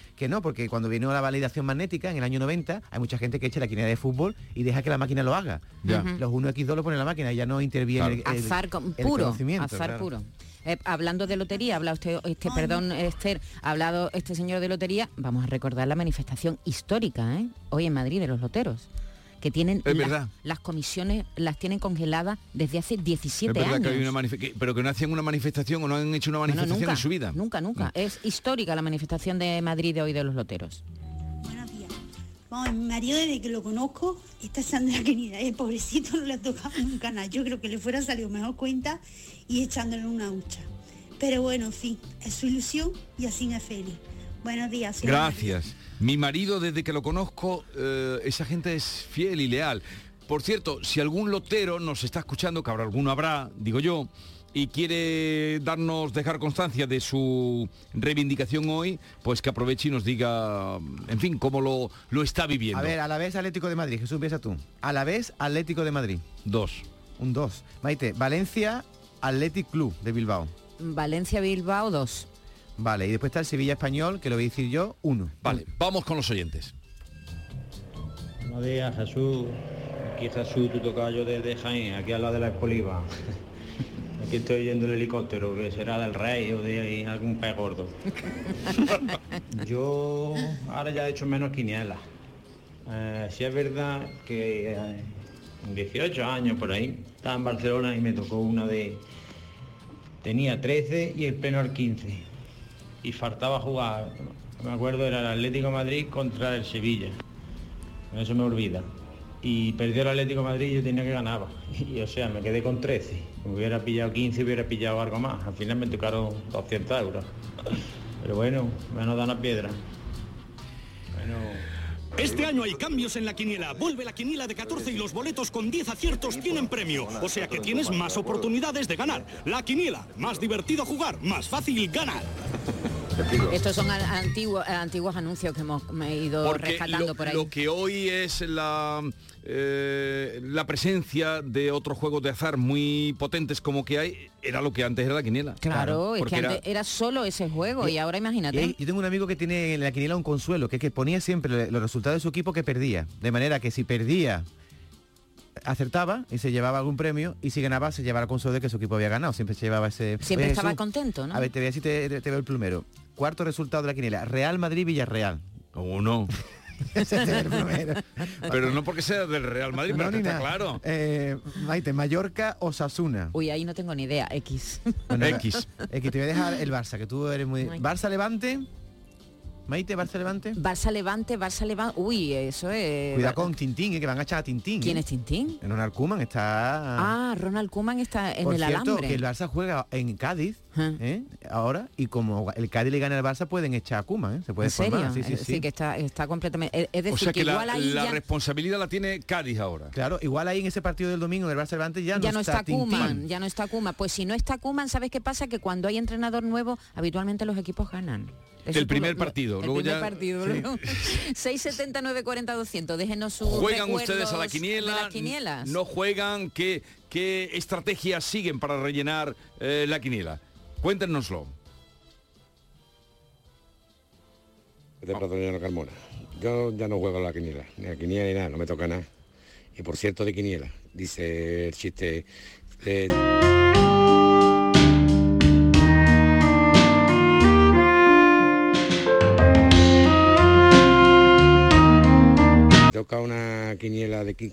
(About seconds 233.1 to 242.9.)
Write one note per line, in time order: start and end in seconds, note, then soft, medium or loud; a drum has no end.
233.10 233.38 C2 medium
233.10 233.41 F3 medium
233.10 233.44 D#4 medium
233.41 233.75 F1 medium
233.41 233.74 F3 soft
233.41 233.76 F4 medium
233.41 closed hi-hat medium
233.74 234.76 G1 medium
233.74 234.40 G3 medium
233.74 234.74 G4 medium
233.74 kick medium
233.74 closed hi-hat medium
234.07 234.73 D4 soft
234.07 closed hi-hat soft
234.41 235.06 G3 soft
234.41 closed hi-hat medium
234.74 235.37 D2 medium
234.74 235.38 D4 medium
234.74 snare medium
234.74 closed hi-hat medium
235.07 235.72 G3 soft
235.07 closed hi-hat soft
235.40 235.72 D2 medium
235.40 235.73 D4 medium
235.40 kick medium
235.40 closed hi-hat medium
235.74 236.70 D#2 loud
235.74 236.38 D#3 medium
235.74 236.43 D#4 medium
235.74 kick loud
235.74 closed hi-hat medium
236.07 236.71 A#3 soft
236.07 closed hi-hat soft
236.40 237.05 D#3 soft
236.40 237.10 D4 medium
236.40 closed hi-hat medium
236.73 237.36 G2 medium
236.73 237.38 A#3 soft
236.73 snare loud
236.73 closed hi-hat medium
237.07 237.71 D#3 soft
237.07 237.45 F4 medium
237.07 closed hi-hat soft
237.39 237.71 D#2 medium
237.39 237.72 A#3 medium
237.39 closed hi-hat medium
237.43 237.75 G4 medium
237.73 238.38 F3 medium
237.73 238.70 F4 medium
238.06 238.70 D4 medium
238.39 238.71 F3 medium
238.73 239.69 F3 medium
238.73 snare soft
238.90 snare medium
239.06 239.70 A4 soft
239.06 239.37 C5 medium
239.21 mid tom medium
239.38 240.07 C4 medium
239.38 239.71 C5 medium
239.38 239.70 D#5 medium
239.38 mid tom medium
239.55 floor tom medium
239.71 240.34 F2 loud
239.71 239.88 F3 medium
239.71 kick loud
239.71 crash loud
239.89 240.04 F3 medium
240.04 240.21 F3 medium
240.04 240.39 D#4 medium
240.04 ride soft
240.22 240.37 F3 medium
240.37 240.69 F2 medium
240.37 240.53 F3 medium
240.37 241.72 F4 loud
240.37 ride medium
240.54 240.87 F3 medium
240.71 241.33 C2 medium
240.71 241.67 C4 medium
240.71 snare loud
240.71 ride medium
240.88 241.04 F3 medium
241.05 241.20 F3 soft
241.05 ride soft
241.21 241.36 F3 medium
241.37 241.69 D2 medium
241.37 241.53 F3 medium
241.37 ride medium
241.54 241.70 F3 medium
241.70 242.33 D#2 loud
241.70 242.02 D#3 medium
241.70 242.03 D#4 medium
241.70 kick loud
241.70 ride medium
241.86 242.20 A#3 medium
242.04 242.36 D#3 medium
242.04 242.35 C4 medium
242.04 ride soft
242.21 242.53 A#3 medium
242.37 242.68 D#2 medium
242.37 242.69 D#3 medium
242.37 242.52 D4 medium
242.37 ride soft
242.55 242.86 A#3 medium
242.70 242.90 A#1 medium
242.70 242.90 D#3 medium
242.70 242.90 D#4 loud
242.70 snare loud
242.70 ride medium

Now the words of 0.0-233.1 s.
que no, porque cuando vino la validación magnética en el año 90 hay mucha gente que echa la quiniela de fútbol y deja que la máquina lo haga. Ya. Los 1x2 lo pone la máquina y ya no interviene Claro. el, el- azar con- el puro, conocimiento, azar claro. puro. Eh, hablando de lotería, habla usted, este, perdón, Esther, ha hablado este señor de lotería, vamos a recordar la manifestación histórica, ¿eh? hoy en Madrid de los loteros, que tienen Es las, verdad. las comisiones, las tienen congeladas desde hace Es 17 verdad años. que hay una manife- que- pero que no hacían una manifestación o no han hecho una Bueno, manifestación nunca, en su vida. Nunca, nunca. Es histórica la manifestación de Madrid de hoy de los loteros. Buenos días. Vamos, mi marido desde que lo conozco está echando la querida. El pobrecito no le ha tocado nunca nada. Yo creo que le fuera salido mejor cuenta y echándole una hucha. Pero bueno, en fin, es su ilusión y así es feliz. Buenos días. Gracias. Mi marido, desde que lo conozco, eh, esa gente es fiel y leal. Por cierto, si algún lotero nos está escuchando, que habrá alguno habrá, digo yo, y quiere darnos, dejar constancia de su reivindicación hoy, pues que aproveche y nos diga, en fin, cómo lo, lo está viviendo. A ver, a la vez Atlético de Madrid, Jesús, empieza tú. A la vez Atlético de Madrid, Dos. un 2. Maite, Valencia Athletic Club de Bilbao. Valencia Bilbao 2. Vale, y después está el Sevilla Español, que lo voy a decir yo, 1. Vale, vamos con los oyentes. Buenos días, Jesús. Aquí Jesús, tu tocayo desde Jaén, aquí al lado de la Espoliva. Aquí estoy yendo el helicóptero, que será del rey o de algún pez gordo. Yo ahora ya he hecho menos quiniela. Eh, sí es verdad que eh, en 18 años por ahí, estaba en Barcelona y me tocó una de... Tenía 13 y el pleno al 15. Y faltaba jugar, me acuerdo, era el Atlético Madrid contra el Sevilla. No se me olvida. Y perdió el Atlético Madrid y yo tenía que ganaba. Y o sea, me quedé con 13. Si me hubiera pillado 15 hubiera pillado algo más. Al final me tocaron 200 euros. Pero bueno, menos da una piedra. Bueno. Este año hay cambios en la quiniela. Vuelve la quiniela de 14 y los boletos con 10 aciertos tienen premio. O sea que tienes más oportunidades de ganar. La quiniela, más divertido jugar, más fácil ganar. Estos son antiguos, antiguos anuncios que hemos me he ido Porque rescatando lo, por ahí. lo que hoy es la, eh, la presencia de otros juegos de azar muy potentes como que hay, era lo que antes era la quiniela. Claro, es que era- antes era solo ese juego y ahora imagínate. hay- yo tengo un amigo que tiene en la quiniela un consuelo, que es que ponía siempre los resultados de su equipo que perdía. De manera que si perdía, acertaba y se llevaba algún premio, y si ganaba, se llevaba el consuelo de que su equipo había ganado. Siempre se llevaba ese... Siempre estaba Jesús, contento, ¿no? A ver, te voy a decir, te, te veo el plumero. Cuarto resultado de la quiniela, Real Madrid-Villarreal. Uno. Ese es el plumero. Pero no porque sea del Real Madrid, No, pero que ni está nada. claro. Eh, Maite, Mallorca, Osasuna. Uy, ahí no tengo ni idea. X. Bueno, X. X, te voy a dejar el Barça, que tú eres muy... Barça Levante. Maite, Barça Levante. Barça Levante, Barça Levante. Uy, eso es. Cuidado con Tintín, eh, que van a echar a Tintín. ¿Quién eh. es Tintín? Ronald Koeman está... Ah, Ronald Koeman está en Por el cierto, alambre. que el Barça juega en Cádiz Ah. ¿eh? ahora y como el Cádiz le gana al Barça pueden echar a Koeman, ¿eh? se puede ¿En serio? formar. Sí, sí, Eh, sí. que está, está completamente. Es- decir, O sea que, la, igual ahí la ya, responsabilidad la tiene Cádiz ahora. Claro, igual ahí en ese partido del domingo del Barça Levante ya, ya no está Tintín. Kuman, ya no está Kuman. Pues si no está Kuman, ¿sabes qué pasa? Que cuando hay entrenador nuevo, habitualmente los equipos ganan. Eso El primer lo- partido, El luego primer ya- partido. sí. luego. 679 40 200. Déjenos sus ¿Juegan ustedes a la de quiniela? las quinielas. ¿No juegan? ¿Qué, qué estrategias siguen para rellenar eh, la quiniela? Cuéntenoslo. de Platoniano Carmona. Yo ya no juego a la quiniela, ni a quiniela ni nada, no me toca nada. Y por cierto de quiniela, dice el chiste, le